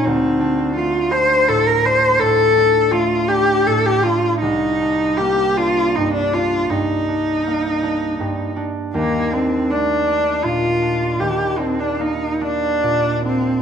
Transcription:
<<
  \new Staff \with { instrumentName = "Cello" } { \time 12/8 \key ees \lydian \tempo 4. = 53 c'4 f'8 c''8 a'16 bes'16 c''8 a'4 f'8 g'8 a'16 g'16 f'8 | ees'4 g'8 f'8 ees'16 d'16 f'8 ees'2~ ees'8 r8 | bes8 c'8 d'4 f'4 g'8 c'16 d'16 ees'8 d'4 c'8 | }
  \new Staff \with { instrumentName = "Harp" } { \time 12/8 \key ees \lydian d,8 d'8 a8 d'8 a,8 d'8 a,8 d'8 a8 d'8 a,8 d'8 | c,8 d'8 bes8 d'8 g,8 d'8 g,8 d'8 bes8 d'8 g,8 d'8 | ees,8 d'8 a8 d'8 bes,8 d'8 ees,8 d'8 bes8 d'8 bes,8 d'8 | }
>>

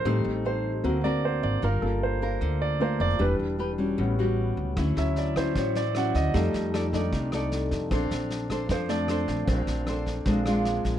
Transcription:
<<
  \new Staff \with { instrumentName = "Nylon-string guitar" } { \time 4/4 \key bes \major \tempo 4 = 153 << { <ees' g' c''>8 r8 <ees' g' c''>8 r8 <c' fis' ais'>8 <c' fis' ais'>4. | <d' f' bes'>4. <d' f' bes'>4. <d' f' bes'>4 | <d' g' b'>4 <d' g' b'>8 <g des' ges'>4 <g cis' fis'>4. | <fis cis' e'>4. <fis cis' e'>8 <fis cis' e'>8 r8 <fis cis' e'>4 |
<ees' a' d''>4 <ees' a' d''>8 <ees' a' d''>4 <ees' a' d''>4. | <d' a' c''>4. <d' a' c''>8 <d' a' c''>8 r8 <d' a' c''>4~ | <d' a' c''>4 <d' a' c''>8 r8 <aes d' f'>8 <aes d' f'>4. | } \\ { a2 d2 | g2 d2 | e2 a,2 | d2 a,2 |
f2 c2 | bes2 f2 | bes2 bes,2 | } >> }
  \new Staff \with { instrumentName = "Grand piano" } { \time 4/4 \key bes \major << { a'8 r8 c''4. d''8 c''8 d''8 | bes'8 r8 c''4. d''8 c''8 d''8 | b'8 r2. r8 | r8 e''8 d''8 c''8 cis''8 d''8 fis''8 ees''8~ |
ees''2 r2 | r2 c''8 d''8 r4 | r1 | } \\ { <g c' ees'>2 <ais c' fis'>2 | r8 <bes f' a'>2~ <bes f' a'>8 <a bes f'>8 r8 | <g d'>8 r4. <g b cis' fis'>2 | r8 <fis cis' e'>8 r2. |
<g a ees'>8 r4 <g a d' ees'>8 r2 | <c' d'>4. r4 <a c' d'>8 r4 | <c' d'>2 <aes c' d'>4. r8 | } >> }
  \new Staff \with { instrumentName = "Upright bass" } { \clef bass \time 4/4 \key bes \major a,,8 a,,4. d,4. aes,,8 | g,,8 g,,4. d,4. f,,8 | e,,8 e,,4. a,,4. cis,8 | d,8 d,4. a,,4. d,8 |
f,8 f,4. c,4. f,8 | bes,,8 bes,,4. f,4. bes,,8 | bes,,8 bes,,4. bes,,4. bes,,8 | }
  \new DrumStaff \with { instrumentName = "Drums" } \drummode { \time 4/4 r4 r4 r4 r4 | r4 r4 r4 r4 | r4 r4 r4 r4 | <bd ss sn>8 sn8 sn8 <bd ss sn>8 <bd sn>8 sn8 <ss sn>8 <bd sn>8 |
<bd sn>8 sn8 <ss sn>8 <bd sn>8 <bd sn>8 <ss sn>8 sn8 <bd sn>8 | <bd ss sn>8 sn8 sn8 <bd ss sn>8 <bd sn>8 sn8 <ss sn>8 <bd sn>8 | <bd sn>8 sn8 <ss sn>8 <bd sn>8 <bd sn>8 <ss sn>8 sn8 <bd sn>8 | }
>>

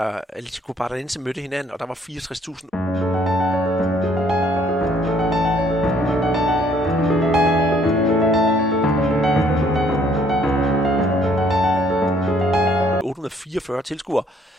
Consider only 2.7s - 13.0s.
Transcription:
\new Staff \with { instrumentName = "Grand piano" } { \time 2/4 \key fis \minor \tempo 4 = 116 << { r4 a''8 r8 | r4 gis''8 r8 | r4 a''8 r8 | r4 a''8 r8 |
r4 gis''8 r8 | r4 a''8 r8 | r8. fis''16 r8. fis''16 | r8. fis''16 r8. eis''16 |
r4 a''8 r8 | r4 gis''8 r8 | } \\ { fis,16 cis'16 a'16 fis''8 fis''16 cis''16 a'16 | fis,16 cis'16 gis'16 eis''8 eis''16 cis''16 gis'16 | a,,16 cis'16 a'16 fis''8 fis''16 cis''16 a'16 | b,,16 d'16 a'16 fis''8 fis''16 d''16 a'16 |
e,16 d'16 gis'16 e''8 e''16 d''16 gis'16 | a,16 cis'16 a'16 e''8 e''16 cis''16 a'16 | d,16 cis'16 a'8 dis,16 bis16 gis'8 | cis,16 cis'16 a'8 cis,16 cis'16 gis'8 |
fis,16 cis'16 a'16 fis''8 fis''16 cis''16 a'16 | fis,16 cis'16 gis'16 eis''8 eis''16 cis''16 gis'16 | } >> }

